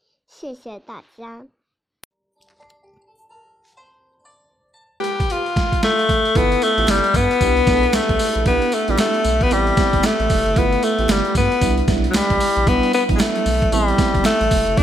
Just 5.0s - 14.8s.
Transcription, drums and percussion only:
5.04 closed hi-hat medium
5.20 kick medium
5.20 closed hi-hat soft
5.30 closed hi-hat medium
5.46 closed hi-hat soft
5.56 kick loud
5.56 snare medium
5.56 closed hi-hat medium
5.72 kick medium
5.72 closed hi-hat soft
5.83 snare loud
5.83 closed hi-hat medium
5.99 closed hi-hat medium
6.09 kick medium
6.09 closed hi-hat medium
6.25 closed hi-hat soft
6.35 kick loud
6.35 closed hi-hat medium
6.52 closed hi-hat medium
6.62 closed hi-hat medium
6.62 tambourine medium
6.78 closed hi-hat medium
6.88 snare loud
6.88 clap medium
6.88 closed hi-hat medium
6.88 tambourine loud
7.04 closed hi-hat medium
7.14 kick loud
7.14 closed hi-hat medium
7.14 tambourine medium
7.31 closed hi-hat medium
7.41 kick loud
7.41 closed hi-hat medium
7.41 tambourine medium
7.57 closed hi-hat soft
7.67 kick loud
7.67 snare medium
7.67 closed hi-hat medium
7.67 tambourine medium
7.83 closed hi-hat medium
7.93 snare loud
7.93 clap loud
7.93 closed hi-hat medium
7.93 tambourine medium
8.09 kick loud
8.09 closed hi-hat medium
8.19 open hi-hat medium
8.19 tambourine medium
8.36 closed hi-hat soft
8.46 kick loud
8.46 closed hi-hat medium
8.62 closed hi-hat medium
8.72 closed hi-hat medium
8.72 tambourine medium
8.88 closed hi-hat medium
8.98 snare loud
8.98 clap medium
8.98 closed hi-hat medium
8.98 tambourine medium
9.14 closed hi-hat medium
9.24 closed hi-hat medium
9.24 tambourine medium
9.41 kick medium
9.41 closed hi-hat medium
9.51 closed hi-hat medium
9.51 tambourine medium
9.67 closed hi-hat soft
9.77 kick loud
9.77 snare medium
9.77 closed hi-hat medium
9.77 tambourine medium
9.93 kick medium
9.93 closed hi-hat medium
10.03 snare loud
10.03 clap medium
10.03 closed hi-hat medium
10.03 tambourine medium
10.20 closed hi-hat medium
10.30 kick loud
10.30 open hi-hat medium
10.30 tambourine medium
10.46 closed hi-hat soft
10.56 kick loud
10.56 closed hi-hat medium
10.72 closed hi-hat medium
10.83 closed hi-hat medium
10.83 tambourine medium
10.99 closed hi-hat medium
11.09 snare loud
11.09 clap loud
11.09 closed hi-hat medium
11.09 tambourine loud
11.25 closed hi-hat medium
11.35 kick loud
11.35 closed hi-hat medium
11.35 tambourine medium
11.52 closed hi-hat medium
11.61 kick loud
11.61 closed hi-hat medium
11.61 tambourine medium
11.78 closed hi-hat soft
11.88 kick loud
11.88 snare medium
11.88 closed hi-hat medium
11.88 tambourine medium
12.04 closed hi-hat medium
12.14 snare loud
12.14 clap loud
12.14 closed hi-hat medium
12.14 tambourine medium
12.30 kick medium
12.30 closed hi-hat medium
12.40 open hi-hat medium
12.40 tambourine medium
12.57 closed hi-hat medium
12.67 kick loud
12.67 closed hi-hat loud
12.83 closed hi-hat medium
12.93 closed hi-hat medium
12.93 tambourine medium
13.09 kick medium
13.09 closed hi-hat medium
13.19 snare loud
13.19 clap loud
13.19 closed hi-hat medium
13.19 tambourine loud
13.36 closed hi-hat medium
13.46 open hi-hat medium
13.46 tambourine medium
13.62 kick medium
13.62 closed hi-hat medium
13.72 closed hi-hat medium
13.72 tambourine medium
13.88 closed hi-hat soft
13.98 kick loud
13.98 snare medium
13.98 closed hi-hat medium
13.98 tambourine medium
14.14 kick medium
14.14 closed hi-hat soft
14.25 snare loud
14.25 clap loud
14.25 closed hi-hat medium
14.25 tambourine medium
14.41 closed hi-hat medium
14.51 kick loud
14.51 open hi-hat medium
14.51 tambourine medium
14.67 closed hi-hat medium
14.77 kick loud
14.77 closed hi-hat medium

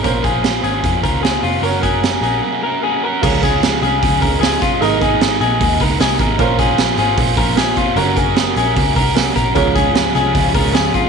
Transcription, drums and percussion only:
0.04 kick loud
0.04 closed hi-hat medium
0.24 kick medium
0.24 closed hi-hat medium
0.44 snare loud
0.44 closed hi-hat medium
0.64 closed hi-hat medium
0.84 kick loud
0.84 closed hi-hat medium
1.04 kick medium
1.04 closed hi-hat medium
1.25 snare loud
1.25 closed hi-hat medium
1.44 open hi-hat medium
1.63 closed hi-hat medium
1.83 kick medium
1.83 closed hi-hat medium
2.03 snare loud
2.03 closed hi-hat medium
2.23 closed hi-hat medium
3.23 kick loud
3.23 crash medium
3.43 kick loud
3.43 hi-hat pedal medium
3.43 open hi-hat medium
3.63 snare loud
3.63 hi-hat pedal medium
3.63 open hi-hat medium
3.83 hi-hat pedal medium
3.83 open hi-hat medium
4.03 kick loud
4.03 hi-hat pedal medium
4.03 open hi-hat loud
4.22 kick medium
4.22 hi-hat pedal medium
4.22 open hi-hat medium
4.43 snare loud
4.43 hi-hat pedal medium
4.43 open hi-hat medium
4.62 kick loud
4.62 hi-hat pedal medium
4.62 open hi-hat medium
4.82 hi-hat pedal medium
4.82 open hi-hat medium
5.02 kick medium
5.02 hi-hat pedal medium
5.02 open hi-hat medium
5.21 snare loud
5.21 hi-hat pedal medium
5.21 open hi-hat medium
5.41 hi-hat pedal medium
5.41 open hi-hat medium
5.61 kick loud
5.61 hi-hat pedal medium
5.61 open hi-hat loud
5.80 kick medium
5.80 hi-hat pedal medium
5.80 open hi-hat medium
6.00 snare loud
6.00 hi-hat pedal medium
6.00 open hi-hat loud
6.19 kick loud
6.19 hi-hat pedal medium
6.19 open hi-hat medium
6.39 kick loud
6.39 hi-hat pedal medium
6.39 open hi-hat loud
6.59 kick loud
6.59 hi-hat pedal medium
6.59 open hi-hat medium
6.78 snare loud
6.78 hi-hat pedal medium
6.78 open hi-hat medium
6.97 hi-hat pedal medium
6.97 open hi-hat medium
7.17 kick loud
7.17 hi-hat pedal medium
7.17 open hi-hat loud
7.37 kick medium
7.37 hi-hat pedal medium
7.37 open hi-hat medium
7.57 snare loud
7.57 hi-hat pedal medium
7.57 open hi-hat medium
7.76 kick medium
7.76 hi-hat pedal medium
7.76 open hi-hat medium
7.96 hi-hat pedal medium
7.96 open hi-hat loud
8.16 kick medium
8.16 hi-hat pedal medium
8.16 open hi-hat medium
8.36 snare loud
8.36 hi-hat pedal medium
8.36 open hi-hat medium
8.56 hi-hat pedal medium
8.56 open hi-hat medium
8.76 kick loud
8.76 hi-hat pedal medium
8.76 open hi-hat medium
8.96 kick medium
8.96 hi-hat pedal medium
8.96 open hi-hat medium
9.16 snare loud
9.16 hi-hat pedal medium
9.16 open hi-hat medium
9.35 kick medium
9.35 hi-hat pedal medium
9.35 open hi-hat medium
9.55 kick loud
9.55 hi-hat pedal medium
9.55 open hi-hat medium
9.75 kick medium
9.75 hi-hat pedal medium
9.75 open hi-hat medium
9.95 snare loud
9.95 hi-hat pedal medium
9.95 open hi-hat medium
10.15 hi-hat pedal medium
10.15 open hi-hat medium
10.35 kick loud
10.35 hi-hat pedal medium
10.35 open hi-hat loud
10.55 kick medium
10.55 hi-hat pedal medium
10.55 open hi-hat medium
10.74 snare loud
10.74 hi-hat pedal medium
10.74 open hi-hat medium
10.94 kick medium
10.94 hi-hat pedal medium
10.94 open hi-hat medium

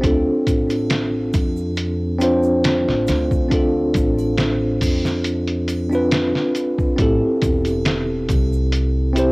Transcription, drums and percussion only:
0.03 kick loud
0.03 closed hi-hat medium
0.03 shaker soft
0.47 kick medium
0.47 closed hi-hat medium
0.47 shaker medium
0.70 closed hi-hat soft
0.70 triangle medium
0.70 shaker soft
0.90 snare loud
0.90 closed hi-hat medium
0.90 shaker soft
1.33 kick medium
1.33 closed hi-hat medium
1.33 triangle medium
1.33 shaker medium
1.57 shaker soft
1.77 closed hi-hat medium
1.77 shaker soft
2.21 closed hi-hat medium
2.21 shaker medium
2.43 shaker medium
2.64 snare loud
2.64 closed hi-hat medium
2.64 shaker soft
2.89 snare soft
3.07 snare soft
3.07 closed hi-hat medium
3.07 triangle medium
3.07 shaker loud
3.31 kick medium
3.31 shaker soft
3.51 kick loud
3.51 closed hi-hat medium
3.51 shaker soft
3.94 kick medium
3.94 closed hi-hat medium
3.94 shaker medium
4.19 triangle medium
4.19 shaker medium
4.38 snare loud
4.38 closed hi-hat medium
4.38 shaker soft
4.81 kick medium
4.81 open hi-hat medium
4.81 triangle medium
4.81 shaker medium
5.05 snare soft
5.05 shaker medium
5.24 closed hi-hat medium
5.24 shaker soft
5.48 closed hi-hat soft
5.68 closed hi-hat medium
5.68 triangle medium
5.68 shaker medium
5.92 shaker medium
6.11 snare loud
6.11 closed hi-hat medium
6.11 shaker soft
6.35 snare soft
6.55 closed hi-hat medium
6.55 shaker medium
6.78 kick medium
6.78 shaker soft
6.98 kick loud
6.98 closed hi-hat medium
6.98 shaker soft
7.42 kick medium
7.42 closed hi-hat medium
7.42 shaker medium
7.65 closed hi-hat soft
7.65 triangle medium
7.65 shaker soft
7.85 snare loud
7.85 closed hi-hat medium
7.85 shaker soft
8.29 kick medium
8.29 closed hi-hat medium
8.29 triangle medium
8.29 shaker medium
8.53 shaker medium
8.72 closed hi-hat medium
8.72 shaker soft
9.16 closed hi-hat medium
9.16 shaker medium

